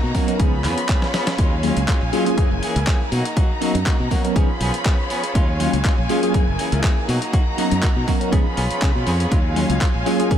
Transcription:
Already playing: D#4 A#5
0.03 B2 A#3 D#4 F#4
0.14 F#3 A#3 B3 C#4 D#4 F#4 A#4, kick, open hi-hat
0.27 F#3 A#3 B3 C#4 D#4 F#4 A#4, closed hi-hat
0.39 C#2 F3 B3 C#4 D#4 F4 G#4 C#5 B5, kick, closed hi-hat
0.64 F2 F3 B3 C#4 G#4, clap, open hi-hat
0.78 closed hi-hat
0.89 F3 B3 C#4 G#4, kick, clap, closed hi-hat
1.02 snare
1.13 F3 B3 C#4 G#4, snare, open hi-hat
1.27 B3 C#4 G#4, snare, closed hi-hat
1.38 D#2 F#3 G#3 C#4 F4 F5 G#5, kick, closed hi-hat
1.63 F#3 G#3 A#3 C#4 F4 G#4, open hi-hat
1.77 C#2, closed hi-hat
1.88 F#3 G#3 C#4 F4, kick, clap, closed hi-hat
2.01 A#1 G#3 C#4 F4
2.12 F#3 G#3 A#3 C#4 F4 G#4, open hi-hat
2.25 F#3 G#3 A#3 C#4 F4 G#4, closed hi-hat
2.37 F#2 E3 F#3 A#3 C#4 E4 G#4 A#4, kick, closed hi-hat
2.51 F#1
2.62 E3 A#3 C#4 G#4, open hi-hat
2.76 C#2, closed hi-hat
2.87 E3 A#3 C#4 G#4, kick, clap, closed hi-hat
3.11 B2 F#3 A#3 D#4 F#4 A#5, open hi-hat
3.25 A#3 D#4 F#4, closed hi-hat
3.36 F#3 A#3 D#4 F#4, kick, closed hi-hat
3.61 F#3 A#3 B3 C#4 D#4 F#4 A#4, open hi-hat
3.75 F#2, closed hi-hat
3.86 F#3 A#3 D#4 F#4, kick, clap, closed hi-hat
3.99 B2 A#3 D#4 F#4
4.11 F#3 A#3 B3 C#4 D#4 F#4 A#4, kick, open hi-hat
4.24 F#3 A#3 B3 C#4 D#4 F#4 A#4, closed hi-hat
4.36 C#2 F3 B3 C#4 D#4 F4 G#4 C#5 B5, kick, closed hi-hat
4.60 B1 F3 B3 C#4 G#4, open hi-hat
4.74 closed hi-hat
4.85 F3 B3 C#4 G#4, kick, clap, closed hi-hat
5.10 F3 B3 C#4 G#4, open hi-hat
5.23 B3 C#4 G#4, closed hi-hat
5.35 D#2 F#3 G#3 C#4 F4 F5 G#5, kick, closed hi-hat
5.59 F#3 G#3 A#3 C#4 F4 G#4, open hi-hat
5.73 C#2, closed hi-hat
5.84 F#3 G#3 C#4 F4, kick, clap, closed hi-hat
5.97 A#1 G#3 F4
6.09 F#3 G#3 A#3 C#4 F4 G#4, open hi-hat
6.22 F#3 A#3 C#4 F4 G#4, closed hi-hat
6.34 F#2 E3 F#3 A#3 C#4 E4 G#4 A#4, kick, closed hi-hat
6.47 F#1
6.59 E3 A#3 C#4 G#4, open hi-hat
6.72 C#2, closed hi-hat
6.83 E3 A#3 C#4 G#4, kick, clap, closed hi-hat
7.08 B2 F#3 A#3 D#4 F#4 A#5, open hi-hat
7.21 A#3 D#4 F#4, closed hi-hat
7.33 F#3 A#3 D#4 F#4, kick, closed hi-hat
7.57 F#3 A#3 B3 C#4 D#4 F#4 A#4, open hi-hat
7.71 F#2, closed hi-hat
7.82 F#3 A#3 D#4 F#4, kick, clap, closed hi-hat
7.96 B2 A#3 D#4 F#4
8.07 F#3 A#3 B3 C#4 D#4 F#4 A#4, kick, open hi-hat
8.20 F#3 A#3 B3 C#4 D#4 F#4 A#4, closed hi-hat
8.32 C#2 F3 B3 C#4 D#4 F4 G#4 C#5 B5, kick, closed hi-hat
8.46 muted fingered electric bass stroke
8.57 B1 F3 B3 C#4 G#4, open hi-hat
8.71 closed hi-hat
8.81 C#3 F3 B3 C#4 G#4, kick, clap, closed hi-hat
8.95 B2
9.06 F2 F3 B3 C#4 G#4, open hi-hat
9.20 B3 C#4 G#4, closed hi-hat
9.31 D#2 F#3 G#3 C#4 F4 F5 G#5, kick, closed hi-hat
9.56 F#3 G#3 A#3 C#4 F4 G#4, open hi-hat
9.70 C#2, closed hi-hat
9.81 F#3 G#3 C#4 F4, kick, clap, closed hi-hat
9.94 A#1 G#3 C#4 F4
10.05 F#3 G#3 A#3 C#4 F4 G#4, open hi-hat
10.19 F#3 G#3 A#3 C#4 F4 G#4, closed hi-hat
10.31 F#2 E3 A#3 C#4 E4 G#4 A#4, kick, closed hi-hat

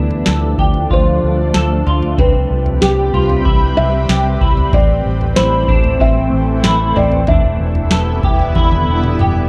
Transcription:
Already playing: D2 F3 A3 D4 D5
0.11 floor tom
0.26 D2 A4, snare
0.58 D2 G4, kick, floor tom
0.74 floor tom
0.91 D2 F4 C5, kick
1.23 D2
1.54 D2 A4, snare
1.87 D2 F4, floor tom
2.02 floor tom
2.18 C2 C3 G3 C4 G4 B4, kick, floor tom
2.51 C2
2.66 floor tom
2.81 C2 G4, snare
3.14 C2 F4, floor tom
3.29 floor tom
3.45 C2 E4, kick
3.77 C2 E5
4.09 C2 G4, snare
4.41 C2 E4, kick, floor tom
4.57 floor tom
4.72 A1 E3 A3 C4 D5, kick, floor tom
5.06 A1
5.21 floor tom
5.36 A1 E4 C5, snare
5.68 A1 D4, kick, floor tom
5.84 floor tom
6.00 A1 C4 E5, kick
6.32 A1
6.64 A1 E4, snare
6.96 A1 C4 D5, floor tom
7.12 floor tom
7.27 E1 D3 E3 G3 B3 D4 E4 E5, kick, floor tom
7.60 E1
7.75 floor tom
7.91 E1 A4, snare
8.23 E1 G4, kick, floor tom
8.39 floor tom
8.55 E1 E4, kick, high tom
8.72 high tom
8.88 E1
9.04 mid tom
9.19 E1 G4, mid tom

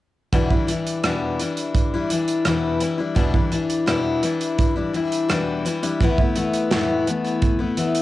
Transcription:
0.32 E2 B2 E3 G3 D4 E4, kick, closed hi-hat
0.50 E3 G3 D4 E4, kick
0.67 E3 G3 D4 E4, closed hi-hat
0.87 closed hi-hat
1.03 E2 B2 E3 G3 D4 E4, cross-stick, closed hi-hat
1.40 E3 G3 D4 E4, closed hi-hat
1.57 closed hi-hat
1.75 kick, closed hi-hat
1.94 E3 G3 D4 E4
2.10 E3 G3 D4 E4, closed hi-hat
2.28 closed hi-hat
2.45 E2 B2 E3 G3 D4 E4, cross-stick, closed hi-hat
2.81 E3 G3 D4 E4, closed hi-hat
2.98 E3 G3 D4 E4
3.15 E2 B2 E3 G3 D4 E4, kick, closed hi-hat
3.33 E3 G3 D4 E4, kick
3.51 E3 G3 D4 E4, closed hi-hat
3.70 closed hi-hat
3.86 E2 B2 E3 G3 D4 E4, cross-stick, closed hi-hat
4.22 E3 G3 D4 E4, closed hi-hat
4.41 closed hi-hat
4.58 kick, closed hi-hat
4.75 E3 G3 D4 E4
4.93 E3 G3 D4 E4, closed hi-hat
5.12 closed hi-hat
5.28 E2 B2 E3 G3 D4 E4, cross-stick, closed hi-hat
5.65 E3 G3 D4 E4, closed hi-hat
5.83 E3 G3 D4 E4, closed hi-hat
6.01 A2 E3 A3 B3 E4, kick, closed hi-hat
6.18 A3 B3 E4, kick
6.35 E3 A3 B3 E4, closed hi-hat
6.53 closed hi-hat
6.70 A2 E3 A3 B3 E4, snare, closed hi-hat
7.07 E3 A3 B3 E4, closed hi-hat
7.25 closed hi-hat
7.42 kick, closed hi-hat
7.59 A3 B3 E4
7.77 E3 A3 B3 E4, closed hi-hat
7.95 closed hi-hat

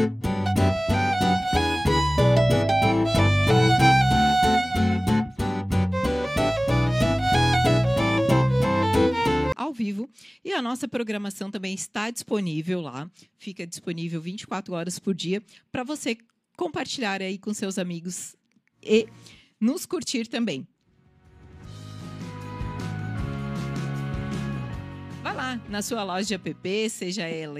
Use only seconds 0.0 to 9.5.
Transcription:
Already playing: A2
0.24 G2 D3 F#3 B3 D4 G4
0.46 F#5
0.56 F#2 D3 F#3 B3 D4 G4
0.60 E5
0.75 muted upright bass stroke
0.88 G2 D3 F#3 B3 D4 G4
0.93 G5
1.13 F#5
1.21 F#2 D3 F#3 B3 D4 G4
1.40 muted upright bass stroke
1.45 F#5
1.53 E2 E3 B3 D4 G#4 G#5
1.85 D2 E3 B3 D4 G#4
1.89 B5
2.18 B1 E3 B3 D4 G#4 D5
2.36 E5
2.50 G#1 E3 B3 D4 G#4
2.69 G5
2.82 A1 E3 G3 C4 E4 A4
3.06 E5
3.14 G1 E3 G3 C4 E4 A4
3.19 D5
3.47 B1 E3 G3 C4 E4 A4 F#5
3.78 C2 E3 G3 C4 E4 A4 G5
4.01 F#5
4.10 D2 D3 A3 C4 F#4 A4
4.43 E2 D3 A3 C4 F#4 A4
4.75 F#2 D3 A3 C4 F#4 A4
5.07 A2 D3 A3 C4 F#4 A4
5.26 muted upright bass stroke
5.38 G2 D3 F#3 B3 D4 G4
5.70 F#2 D3 F#3 B3 D4 G4
5.92 C5
6.03 D2 D3 F#3 B3 D4 G4 B4
6.24 D5
6.36 A1 D3 F#3 B3 D4 G4 E5
6.56 C#5
6.67 B1 E3 B3 D4 G#4 D5
6.89 D#5
7.00 G#1 E3 B3 D4 G#4 E5
7.21 F#5
7.32 E1 E3 B3 D4 G#4 G#5
7.53 F#5
7.64 B1 E3 B3 D4 G#4 E5
7.86 C#5
7.96 A1 E3 G3 C4 E4 A4 D5
8.18 C#5
8.29 C2 E3 G3 C4 E4 A4 C5
8.51 B4
8.60 G2 E3 G3 C4 E4 A4 C5
8.82 A4
8.93 E2 E3 G3 C4 E4 A4 B4
9.14 A#4
9.25 D2 D3 F3 C4 D4 A4
9.46 C5

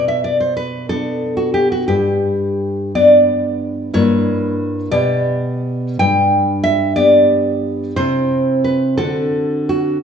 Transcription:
Already playing: B2
0.08 E5
0.24 D5
0.40 C5
0.57 B4
0.89 B3 D4 A4
1.37 F#4
1.54 G4
1.72 F#4
1.88 G2 G4
2.95 B3 D4 D5
3.94 G2 A#3 E4 C#5
4.91 B2 B3 G4 D5
5.99 G2 G5
6.64 E5
6.96 B3 G4 D5
7.96 C3 C4 E4 C5
8.64 B4
8.97 D3 C4 F#4 A4
9.69 F#4

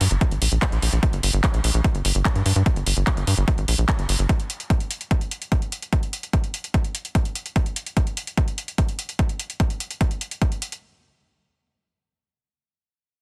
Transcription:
0.01 G2, open hi-hat
0.11 G1, closed hi-hat
0.21 kick, closed hi-hat
0.31 G#1, closed hi-hat
0.42 A#1, open hi-hat
0.52 A#1, closed hi-hat
0.62 kick, clap, closed hi-hat
0.72 A#1, closed hi-hat
0.82 A#1, open hi-hat
0.93 A#1, closed hi-hat
1.03 kick, closed hi-hat
1.13 G1, closed hi-hat
1.23 G1, open hi-hat
1.33 G1, closed hi-hat
1.44 kick, clap, closed hi-hat
1.54 A#1, closed hi-hat
1.64 A#1, open hi-hat
1.74 A#1, closed hi-hat
1.84 kick, closed hi-hat
1.95 G1, closed hi-hat
2.05 G1, open hi-hat
2.15 G1, closed hi-hat
2.25 kick, clap, closed hi-hat
2.35 G2, closed hi-hat
2.46 G2, open hi-hat
2.56 G2, closed hi-hat
2.66 kick, closed hi-hat
2.76 G1, closed hi-hat
2.86 G1, open hi-hat
2.97 G1, closed hi-hat
3.07 kick, clap, closed hi-hat
3.17 G1, closed hi-hat
3.27 G2, open hi-hat
3.37 G1, closed hi-hat
3.48 kick, closed hi-hat
3.58 G#1, closed hi-hat
3.68 A#1, open hi-hat
3.78 A#1, closed hi-hat
3.88 kick, clap, closed hi-hat
3.99 G1, closed hi-hat
4.09 G1, open hi-hat
4.19 G1, closed hi-hat
4.29 kick, closed hi-hat
4.40 closed hi-hat
4.50 closed hi-hat
4.60 closed hi-hat
4.70 kick, closed hi-hat
4.80 closed hi-hat
4.91 closed hi-hat
5.01 closed hi-hat
5.11 kick, closed hi-hat
5.21 closed hi-hat
5.31 closed hi-hat
5.42 closed hi-hat
5.52 kick, closed hi-hat
5.62 closed hi-hat
5.72 closed hi-hat
5.82 closed hi-hat
5.93 kick, closed hi-hat
6.03 closed hi-hat
6.13 closed hi-hat
6.23 closed hi-hat
6.33 kick, closed hi-hat
6.44 closed hi-hat
6.54 closed hi-hat
6.64 closed hi-hat
6.74 kick, closed hi-hat
6.84 closed hi-hat
6.95 closed hi-hat
7.05 closed hi-hat
7.15 kick, closed hi-hat
7.25 closed hi-hat
7.35 closed hi-hat
7.46 closed hi-hat
7.56 kick, closed hi-hat
7.66 closed hi-hat
7.76 closed hi-hat
7.86 closed hi-hat
7.97 kick, closed hi-hat
8.07 closed hi-hat
8.17 closed hi-hat
8.27 closed hi-hat
8.37 kick, closed hi-hat
8.48 closed hi-hat
8.58 closed hi-hat
8.68 closed hi-hat
8.78 kick, closed hi-hat
8.89 closed hi-hat
8.99 closed hi-hat
9.09 closed hi-hat
9.19 kick, closed hi-hat
9.29 closed hi-hat
9.40 closed hi-hat
9.50 closed hi-hat
9.60 kick, closed hi-hat
9.70 closed hi-hat
9.80 closed hi-hat
9.91 closed hi-hat
10.01 kick, closed hi-hat
10.11 closed hi-hat
10.21 closed hi-hat
10.31 closed hi-hat
10.42 kick, closed hi-hat
10.52 closed hi-hat
10.62 closed hi-hat
10.72 closed hi-hat

